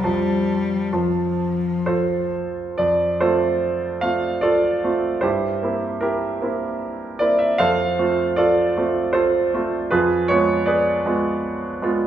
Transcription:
0.04 0.90 F2 soft
0.04 0.94 G3 soft
0.04 0.90 F4 soft
0.04 0.90 C5 soft
0.04 0.90 A5 soft
0.93 2.75 F2 soft
0.93 2.34 F3 soft
0.93 1.85 F4 soft
0.93 1.85 C5 soft
0.93 2.75 A5 soft
1.86 2.75 F4 soft
1.86 2.75 A4 soft
1.86 2.78 C5 soft
2.78 3.20 F2 soft
2.78 3.21 D5 medium
3.20 3.98 A3 soft
3.20 3.98 C4 soft
3.20 3.98 F4 soft
3.20 3.97 A4 soft
3.20 4.01 C5 soft
4.01 4.79 A3 soft
4.01 4.79 C4 soft
4.01 4.41 F4 soft
4.01 4.41 F5 medium
4.41 4.83 F4 soft
4.41 5.20 A4 soft
4.41 5.23 D5 medium
4.84 5.20 A3 soft
4.84 5.20 C4 soft
4.84 5.20 F4 soft
5.21 5.61 G2 soft
5.21 5.62 E4 soft
5.21 5.98 G4 soft
5.21 6.01 C5 soft
5.62 6.37 A#3 soft
5.62 6.38 C4 soft
5.62 6.00 E4 soft
6.01 6.41 E4 soft
6.01 6.77 G4 soft
6.01 6.80 A#4 soft
6.42 7.16 A#3 soft
6.42 7.16 C4 soft
6.42 7.17 E4 soft
7.19 7.55 A#3 soft
7.19 7.56 C4 soft
7.19 7.56 E4 soft
7.19 7.39 D5 medium
7.39 7.59 E5 soft
7.58 7.97 F2 soft
7.58 8.33 A4 soft
7.58 8.33 C5 soft
7.58 8.36 F5 medium
7.99 8.71 A3 soft
7.99 8.71 C4 soft
7.99 8.36 F4 soft
8.36 8.76 F4 soft
8.36 9.10 A4 soft
8.36 9.13 D5 medium
8.77 9.49 A3 soft
8.77 9.49 C4 soft
8.77 9.13 F4 soft
9.13 9.53 F4 soft
9.13 9.87 A4 soft
9.13 9.90 C5 medium
9.54 9.88 A3 soft
9.54 9.88 C4 soft
9.54 9.88 F4 soft
9.91 10.28 F2 soft
9.91 10.26 F4 soft
9.91 10.26 G#4 soft
9.91 10.29 B4 medium
10.28 11.01 G#3 soft
10.28 11.01 B3 soft
10.28 11.01 F4 soft
10.28 10.66 C#5 medium
10.66 11.39 G#4 soft
10.66 11.39 B4 soft
10.66 11.42 D5 medium
11.06 11.77 G#3 soft
11.06 11.77 B3 soft
11.06 11.77 F4 soft
11.82 12.07 G#3 soft
11.82 12.07 B3 soft
11.82 12.07 F4 soft

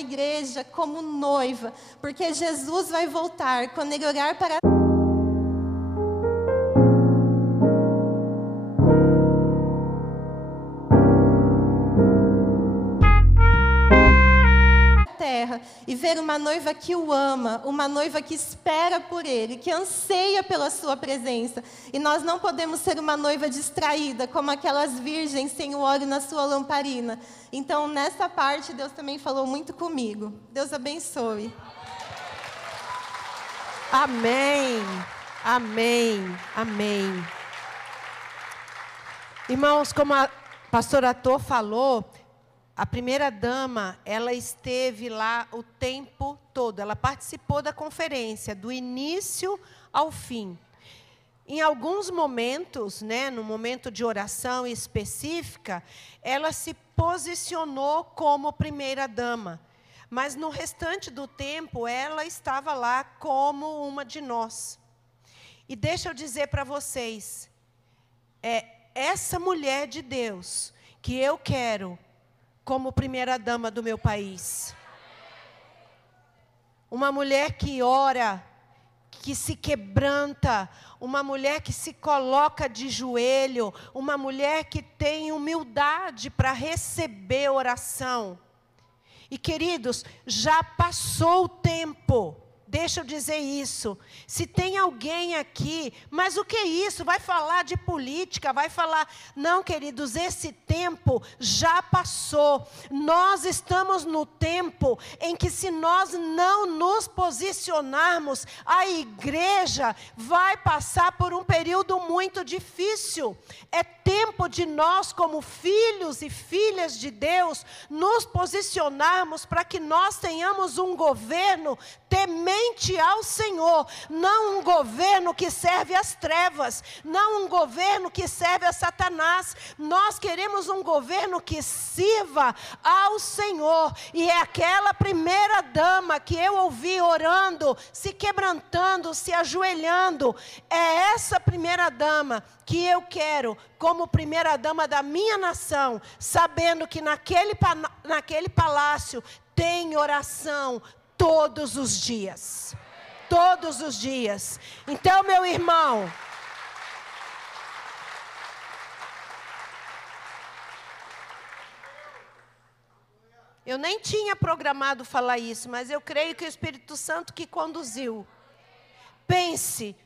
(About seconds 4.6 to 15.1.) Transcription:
4.63 6.74 F2 soft
4.63 6.74 F3 soft
4.63 6.74 G#3 soft
4.63 6.74 D#4 soft
4.63 6.75 G4 soft
5.96 6.32 G#4 soft
6.23 6.63 A#4 soft
6.48 6.84 C5 soft
6.75 8.84 A#2 soft
6.75 8.81 F3 soft
6.75 8.84 C4 soft
6.75 7.60 C#4 soft
6.75 8.85 G#4 soft
7.61 8.83 G#3 soft
7.61 8.84 C#4 soft
7.61 8.84 D#4 soft
7.61 8.85 A#4 soft
8.79 10.90 C#2 soft
8.79 10.91 G#2 soft
8.83 10.92 F3 soft
8.83 10.94 B3 soft
8.87 10.95 D#4 soft
8.87 10.96 A#4 medium
10.91 13.01 C2 medium
10.91 13.01 G2 soft
10.91 13.01 E3 soft
10.91 13.01 A#3 soft
10.91 13.01 C#4 soft
10.91 13.02 G4 medium
11.96 13.01 G#2 soft
11.96 13.01 G3 soft
11.96 13.02 C4 soft
11.96 13.02 E4 soft
11.96 13.02 A#4 soft
13.01 13.50 F1 medium
13.01 13.18 G#4 medium
13.39 13.87 A#4 medium
13.54 14.02 C2 medium
13.90 14.05 G#3 medium
13.90 14.05 C4 medium
13.90 14.05 D#4 medium
13.90 14.05 G4 medium
13.90 14.45 C5 medium
14.06 15.06 C2 medium
14.44 14.95 A#4 medium
14.96 15.06 G#4 medium

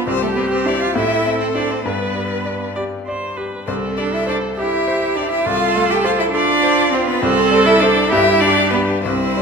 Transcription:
0.06 0.93 C2 medium
0.06 0.13 C4 medium
0.06 0.93 G4 medium
0.06 0.24 C5 medium
0.22 0.28 A3 medium
0.22 0.38 A4 medium
0.34 0.41 B3 medium
0.34 0.84 C4 medium
0.34 0.50 B4 medium
0.51 0.67 C4 medium
0.51 0.69 C5 medium
0.65 0.80 D4 medium
0.65 0.93 E4 medium
0.65 0.93 C5 medium
0.65 0.82 D5 medium
0.80 0.95 F4 medium
0.80 0.95 F5 medium
0.95 1.82 A2 medium
0.95 1.39 E4 medium
0.95 1.83 A4 medium
0.95 1.40 E5 medium
1.26 1.73 C4 soft
1.40 1.47 C4 medium
1.40 1.56 C5 medium
1.55 1.73 D4 medium
1.55 1.82 E4 soft
1.55 1.82 C5 soft
1.55 1.72 D5 medium
1.70 1.85 C4 medium
1.70 1.87 C5 medium
1.85 3.64 G2 medium
1.85 2.75 B3 medium
1.85 2.69 B4 medium
1.85 2.77 B4 medium
2.15 2.64 G3 soft
2.45 2.95 D5 soft
2.75 3.25 G4 soft
2.75 2.83 D5 medium
3.07 3.38 C5 medium
3.07 3.56 D5 soft
3.37 3.68 G4 soft
3.37 3.67 B4 medium
3.67 5.43 C2 medium
3.67 3.95 C4 medium
3.67 4.61 A4 medium
3.67 3.75 C5 medium
3.97 4.46 G3 soft
3.97 4.15 D4 medium
3.97 4.03 D5 medium
4.13 4.28 E4 medium
4.13 4.28 E5 medium
4.27 4.37 D4 medium
4.27 4.75 C5 medium
4.27 4.36 D5 medium
4.57 5.17 E4 medium
4.57 5.05 G4 medium
4.57 5.46 G4 medium
4.57 5.18 E5 medium
4.87 5.35 C5 medium
5.16 5.31 D4 medium
5.16 5.47 G4 soft
5.16 5.30 D5 medium
5.31 5.47 E4 medium
5.31 5.46 E5 medium
5.46 7.19 C2 medium
5.46 5.92 F4 loud
5.46 6.33 A4 medium
5.46 5.90 F5 medium
5.76 6.23 A3 medium
5.90 6.06 G4 loud
5.90 5.96 G5 medium
6.04 6.20 F4 medium
6.04 6.52 C5 medium
6.04 6.11 F5 medium
6.19 6.31 E4 medium
6.19 6.26 E5 medium
6.31 6.93 D4 loud
6.31 7.21 F4 medium
6.31 6.82 A4 medium
6.31 6.96 D5 medium
6.63 7.11 C5 medium
6.91 7.08 C4 loud
6.91 7.23 F4 medium
6.91 7.07 C5 medium
7.06 7.23 B3 loud
7.06 7.24 B4 medium
7.21 8.09 C2 medium
7.21 7.67 C4 loud
7.21 8.13 A4 loud
7.21 7.68 C5 medium
7.51 7.99 G3 medium
7.65 7.83 E4 loud
7.65 7.81 E5 medium
7.80 8.12 D4 loud
7.80 8.09 E4 medium
7.80 8.09 C5 medium
7.80 8.09 D5 medium
8.10 9.02 G2 medium
8.10 8.43 E4 loud
8.10 9.03 G4 medium
8.10 8.41 E5 loud
8.40 8.92 G3 medium
8.40 8.72 D4 loud
8.40 8.72 D5 loud
8.70 8.80 B3 medium
8.70 9.02 D4 medium
8.70 9.02 B4 medium
9.02 9.41 C2 medium
9.02 9.41 C4 medium
9.02 9.41 E4 medium
9.02 9.41 C5 medium
9.37 9.41 G3 medium

